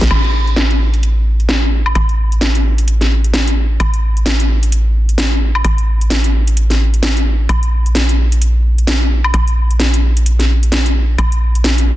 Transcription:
0.01 0.09 A#1 medium
0.01 snare medium
0.01 closed hi-hat soft
0.01 shaker medium
0.11 1.94 A1 medium
0.11 closed hi-hat medium
0.11 crash medium
0.11 high woodblock medium
0.24 closed hi-hat soft
0.47 closed hi-hat soft
0.56 snare loud
0.56 closed hi-hat medium
0.71 closed hi-hat soft
0.94 closed hi-hat soft
1.03 closed hi-hat medium
1.40 closed hi-hat soft
1.49 snare loud
1.49 closed hi-hat medium
1.86 high woodblock medium
1.95 3.78 A1 medium
1.95 closed hi-hat medium
1.95 high woodblock medium
2.09 closed hi-hat soft
2.32 closed hi-hat soft
2.41 snare loud
2.41 closed hi-hat medium
2.55 closed hi-hat soft
2.78 closed hi-hat soft
2.88 closed hi-hat medium
3.01 snare soft
3.01 closed hi-hat soft
3.24 closed hi-hat soft
3.34 snare loud
3.34 closed hi-hat medium
3.48 closed hi-hat soft
3.80 5.63 A1 medium
3.80 closed hi-hat medium
3.80 high woodblock medium
3.94 closed hi-hat soft
4.17 closed hi-hat soft
4.26 snare loud
4.26 closed hi-hat medium
4.40 closed hi-hat soft
4.63 closed hi-hat soft
4.72 closed hi-hat medium
5.09 closed hi-hat soft
5.18 snare loud
5.18 closed hi-hat medium
5.55 high woodblock medium
5.65 7.47 A1 medium
5.65 closed hi-hat medium
5.65 high woodblock medium
5.78 closed hi-hat soft
6.01 closed hi-hat soft
6.10 snare loud
6.10 closed hi-hat medium
6.24 closed hi-hat soft
6.47 closed hi-hat soft
6.57 closed hi-hat medium
6.70 snare soft
6.70 closed hi-hat soft
6.94 closed hi-hat soft
7.03 snare loud
7.03 closed hi-hat medium
7.17 closed hi-hat soft
7.49 9.32 A#1 medium
7.49 closed hi-hat medium
7.49 high woodblock medium
7.63 closed hi-hat soft
7.86 closed hi-hat soft
7.95 snare loud
7.95 closed hi-hat medium
8.09 closed hi-hat soft
8.32 closed hi-hat soft
8.42 closed hi-hat medium
8.78 closed hi-hat soft
8.87 snare loud
8.87 closed hi-hat medium
9.24 high woodblock medium
9.34 11.17 A#1 medium
9.34 closed hi-hat medium
9.34 high woodblock medium
9.48 closed hi-hat soft
9.71 closed hi-hat soft
9.80 snare loud
9.80 closed hi-hat medium
9.94 closed hi-hat soft
10.17 closed hi-hat soft
10.26 closed hi-hat medium
10.39 snare soft
10.39 closed hi-hat soft
10.63 closed hi-hat soft
10.72 snare loud
10.72 closed hi-hat medium
10.86 closed hi-hat soft
11.18 11.96 A#1 medium
11.18 closed hi-hat medium
11.18 high woodblock medium
11.32 closed hi-hat soft
11.55 closed hi-hat soft
11.64 snare loud
11.64 closed hi-hat medium
11.78 closed hi-hat medium

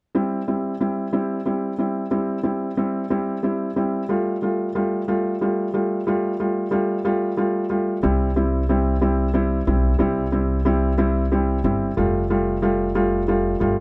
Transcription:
0.15 0.41 G3 soft
0.15 0.41 C4 soft
0.15 0.41 E4 soft
0.48 0.74 G3 soft
0.48 0.74 C4 soft
0.48 0.74 E4 soft
0.80 1.06 G3 soft
0.80 1.07 C4 soft
0.80 1.07 E4 soft
1.13 1.39 G3 soft
1.13 1.39 C4 soft
1.13 1.39 E4 soft
1.46 1.72 G3 soft
1.46 1.72 C4 soft
1.46 1.72 E4 soft
1.78 2.05 G3 soft
1.78 2.05 C4 soft
1.78 2.05 E4 soft
2.11 2.37 G3 soft
2.11 2.38 C4 soft
2.11 2.38 E4 soft
2.43 2.70 G3 soft
2.43 2.70 C4 soft
2.43 2.70 E4 soft
2.77 3.03 G3 soft
2.77 3.04 C4 soft
2.77 3.04 E4 soft
3.10 3.36 G3 soft
3.10 3.36 C4 soft
3.10 3.37 E4 medium
3.43 3.69 G3 soft
3.43 3.69 C4 soft
3.43 3.70 E4 soft
3.76 4.02 G3 soft
3.76 4.02 C4 soft
3.76 4.03 E4 soft
4.09 4.35 G3 soft
4.09 4.35 A3 soft
4.09 4.35 F4 medium
4.42 4.68 G3 soft
4.42 4.68 A3 soft
4.42 4.68 F4 soft
4.75 5.01 G3 soft
4.75 5.01 A3 soft
4.75 5.01 F4 medium
5.08 5.34 G3 soft
5.08 5.34 A3 soft
5.08 5.34 F4 medium
5.41 5.67 G3 soft
5.41 5.67 A3 soft
5.41 5.67 F4 soft
5.74 6.00 G3 soft
5.74 6.00 A3 soft
5.74 6.00 F4 soft
6.07 6.33 G3 medium
6.07 6.33 A3 soft
6.07 6.33 F4 medium
6.40 6.65 G3 soft
6.40 6.65 A3 soft
6.40 6.66 F4 soft
6.71 6.98 G3 medium
6.71 6.98 A3 soft
6.71 6.98 F4 medium
7.05 7.31 G3 medium
7.05 7.31 A3 soft
7.05 7.31 F4 medium
7.37 7.63 G3 soft
7.37 7.64 A3 soft
7.37 7.64 F4 medium
7.70 7.96 G3 soft
7.70 7.96 A3 soft
7.70 7.96 F4 soft
8.03 9.63 C2 medium
8.03 8.29 G3 medium
8.03 8.29 C4 medium
8.03 8.29 E4 medium
8.36 8.62 G3 soft
8.36 8.62 C4 soft
8.36 8.62 E4 medium
8.69 8.95 G3 medium
8.69 8.95 C4 soft
8.69 8.95 E4 medium
9.01 9.28 G3 medium
9.01 9.28 C4 medium
9.01 9.28 E4 medium
9.34 9.60 G3 medium
9.34 9.60 C4 soft
9.34 9.61 E4 medium
9.67 9.98 B1 medium
9.67 9.93 G3 soft
9.67 9.93 C4 soft
9.67 9.93 E4 medium
9.99 11.60 C2 medium
9.99 10.26 G3 medium
9.99 10.26 C4 medium
9.99 10.26 E4 medium
10.32 10.59 G3 soft
10.32 10.59 C4 soft
10.32 10.59 E4 medium
10.65 10.91 G3 medium
10.65 10.92 C4 medium
10.65 10.92 E4 medium
10.98 11.24 G3 medium
10.98 11.24 C4 medium
10.98 11.25 E4 medium
11.32 11.58 G3 medium
11.32 11.58 C4 soft
11.32 11.58 E4 medium
11.64 11.95 G1 medium
11.64 11.90 G3 soft
11.64 11.90 C4 soft
11.64 11.91 E4 soft
11.97 13.57 F1 medium
11.97 12.23 G3 medium
11.97 12.23 A3 soft
11.97 12.23 F4 medium
12.30 12.56 G3 medium
12.30 12.56 A3 soft
12.30 12.56 F4 medium
12.62 12.88 G3 medium
12.62 12.89 A3 medium
12.62 12.89 F4 medium
12.95 13.21 G3 medium
12.95 13.21 A3 medium
12.95 13.21 F4 medium
13.28 13.54 G3 medium
13.28 13.54 A3 medium
13.28 13.54 F4 medium
13.60 13.81 G1 medium
13.60 13.81 G3 soft
13.60 13.81 A3 soft
13.60 13.81 F4 medium

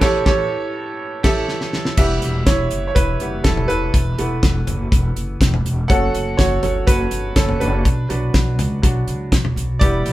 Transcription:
0.00 0.18 A1 medium
0.00 2.00 A2 medium
0.00 0.25 G4 loud
0.00 0.02 A4 medium
0.00 0.18 A4 loud
0.00 1.99 B4 medium
0.00 0.03 C#5 medium
0.00 0.19 C#5 medium
0.00 1.25 E5 medium
0.00 kick medium
0.00 snare loud
0.00 crash medium
0.25 0.43 A1 loud
0.25 0.42 G4 medium
0.25 0.43 A4 medium
0.25 0.43 C#5 medium
0.25 kick loud
0.25 snare loud
1.23 1.41 A1 loud
1.23 1.40 G4 medium
1.23 1.41 A4 medium
1.23 1.41 E5 medium
1.23 kick loud
1.23 snare loud
1.23 crash medium
1.48 snare medium
1.61 snare medium
1.73 snare medium
1.85 snare medium
1.97 2.18 E1 loud
1.97 2.30 E3 medium
1.97 2.31 G3 soft
1.97 2.31 B3 medium
1.97 2.44 G4 medium
1.97 2.48 E5 loud
1.97 kick loud
1.97 crash medium
2.22 2.42 E1 loud
2.22 closed hi-hat medium
2.46 2.67 E1 medium
2.46 2.86 E4 medium
2.46 2.86 C#5 medium
2.46 kick loud
2.46 snare loud
2.46 closed hi-hat medium
2.71 2.92 F#1 medium
2.71 closed hi-hat medium
2.87 2.95 C#5 medium
2.95 3.16 E1 medium
2.95 3.42 E4 medium
2.95 3.41 B4 medium
2.95 kick loud
2.95 closed hi-hat medium
3.20 3.40 F#1 medium
3.20 3.42 E3 soft
3.20 3.43 G3 soft
3.20 3.43 B3 soft
3.20 closed hi-hat medium
3.44 3.65 E1 loud
3.44 3.68 E4 medium
3.44 3.69 A4 medium
3.44 kick loud
3.44 snare loud
3.44 closed hi-hat medium
3.57 floor tom medium
3.68 3.89 E1 medium
3.68 5.61 E4 medium
3.68 5.60 B4 medium
3.68 closed hi-hat medium
3.94 4.14 E1 loud
3.94 kick loud
3.94 closed hi-hat medium
4.18 4.39 E1 medium
4.18 5.85 E3 medium
4.18 5.86 A3 soft
4.18 5.86 B3 medium
4.18 closed hi-hat medium
4.43 4.63 E1 loud
4.43 kick loud
4.43 snare loud
4.43 closed hi-hat medium
4.67 4.87 F#1 medium
4.67 closed hi-hat medium
4.67 floor tom medium
4.92 5.12 E1 loud
4.92 kick loud
4.92 closed hi-hat medium
5.16 5.36 F#1 medium
5.16 closed hi-hat medium
5.40 5.61 E1 loud
5.40 kick loud
5.40 snare loud
5.40 closed hi-hat medium
5.54 floor tom medium
5.65 5.85 E1 medium
5.65 closed hi-hat medium
5.88 6.10 F#1 medium
5.88 6.61 F#3 medium
5.88 6.61 A3 medium
5.88 6.62 C#4 medium
5.88 6.35 A4 medium
5.88 6.39 F#5 loud
5.88 kick loud
5.88 closed hi-hat medium
6.14 6.34 F#1 medium
6.14 closed hi-hat medium
6.37 6.59 F#1 medium
6.37 6.84 F#4 medium
6.37 6.88 C#5 medium
6.37 kick loud
6.37 snare loud
6.37 closed hi-hat medium
6.62 6.83 G1 medium
6.62 6.85 F#3 soft
6.62 6.85 A3 soft
6.62 6.85 C#4 soft
6.62 closed hi-hat medium
6.62 floor tom medium
6.87 7.07 F#1 medium
6.87 7.33 F#4 medium
6.87 7.33 B4 medium
6.87 kick loud
6.87 closed hi-hat medium
7.11 7.32 G1 medium
7.11 closed hi-hat medium
7.36 7.56 F#1 medium
7.36 7.60 C#4 medium
7.36 7.61 A4 medium
7.36 kick loud
7.36 snare loud
7.36 closed hi-hat medium
7.49 floor tom medium
7.60 7.81 F#1 loud
7.60 8.09 D4 medium
7.60 9.52 B4 medium
7.60 closed hi-hat medium
7.85 8.05 B1 loud
7.85 kick loud
7.85 closed hi-hat medium
8.09 8.30 B1 medium
8.09 8.81 F#3 soft
8.09 8.82 B3 soft
8.09 8.82 D4 medium
8.09 closed hi-hat medium
8.34 8.59 B1 medium
8.34 kick loud
8.34 snare loud
8.34 closed hi-hat medium
8.59 8.79 C#2 medium
8.59 closed hi-hat medium
8.59 floor tom medium
8.82 9.03 B1 loud
8.82 9.05 F#3 soft
8.82 9.05 B3 soft
8.82 9.05 D4 soft
8.82 kick loud
8.82 closed hi-hat medium
9.07 9.28 C#2 medium
9.07 closed hi-hat medium
9.32 9.52 B1 medium
9.32 kick loud
9.32 snare loud
9.32 closed hi-hat medium
9.45 floor tom medium
9.56 9.76 B1 medium
9.56 closed hi-hat medium
9.79 10.01 E1 loud
9.79 10.12 G3 medium
9.79 10.12 B3 medium
9.79 10.12 E4 medium
9.79 10.12 G4 medium
9.79 10.12 D5 medium
9.79 kick loud
9.79 closed hi-hat medium
10.05 10.12 E1 medium
10.05 closed hi-hat medium

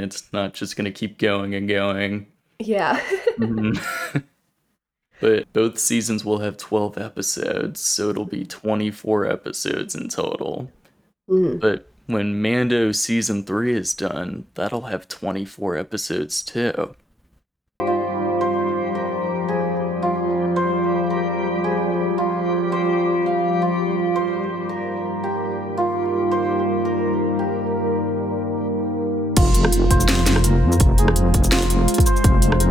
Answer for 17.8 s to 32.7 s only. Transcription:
17.80 19.03 G4 medium
17.80 18.18 A#4 medium
17.80 18.40 C5 medium
17.80 23.58 C5 medium
17.87 23.58 F3 medium
17.87 27.93 G3 medium
17.87 20.02 F4 medium
17.87 23.58 F4 medium
17.87 27.93 G4 medium
18.41 20.56 C5 medium
18.95 21.10 A#4 medium
19.48 21.64 G#4 medium
20.02 22.18 F4 medium
20.56 22.72 C5 loud
21.10 23.93 A#4 medium
21.64 24.67 G#4 medium
22.18 23.61 F4 medium
22.72 24.15 C5 medium
23.26 25.48 F5 medium
23.62 29.33 G3 medium
23.62 29.33 D#4 medium
23.62 25.77 F4 medium
23.62 29.33 A#4 medium
24.16 26.31 C5 medium
24.69 26.85 A#4 medium
25.24 27.39 G4 medium
25.77 29.14 F4 medium
26.31 28.95 C5 medium
26.85 29.68 A#4 medium
27.39 30.53 G4 medium
29.37 29.90 F1 loud
29.37 32.70 G#3 medium
29.37 31.52 F4 medium
29.37 32.22 F4 medium
29.37 32.70 C5 medium
29.37 kick loud
29.37 closed hi-hat medium
29.37 crash loud
29.54 closed hi-hat medium
29.65 cross-stick medium
29.72 closed hi-hat medium
29.91 30.64 F1 loud
29.91 32.06 C5 loud
29.91 kick medium
29.91 closed hi-hat medium
30.00 shaker medium
30.08 snare loud
30.08 closed hi-hat medium
30.26 snare medium
30.26 closed hi-hat medium
30.26 shaker medium
30.36 cross-stick medium
30.44 32.60 A#4 medium
30.44 closed hi-hat medium
30.63 30.79 F2 loud
30.72 shaker soft
30.80 31.33 F1 loud
30.80 kick loud
30.80 closed hi-hat medium
30.98 32.70 G#4 medium
30.98 closed hi-hat medium
31.08 cross-stick medium
31.16 closed hi-hat medium
31.34 31.87 F1 loud
31.34 kick medium
31.34 closed hi-hat medium
31.44 shaker medium
31.52 32.70 F4 medium
31.52 snare loud
31.52 closed hi-hat medium
31.62 shaker soft
31.70 closed hi-hat medium
31.88 closed hi-hat medium
31.94 closed hi-hat medium
31.98 kick loud
31.98 closed hi-hat medium
32.06 32.70 C5 loud
32.06 shaker medium
32.16 shaker soft
32.24 32.70 F1 loud
32.24 32.70 D#4 medium
32.24 kick loud
32.24 closed hi-hat medium
32.42 closed hi-hat medium
32.52 cross-stick medium
32.60 32.70 A#4 medium
32.60 closed hi-hat medium

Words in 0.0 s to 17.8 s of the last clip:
It's not just going to keep going and going. Yeah, but both seasons will have 12 episodes, so it'll be 24 episodes in total. Mm. But when Mando season 3 is done, that'll have 24 episodes too.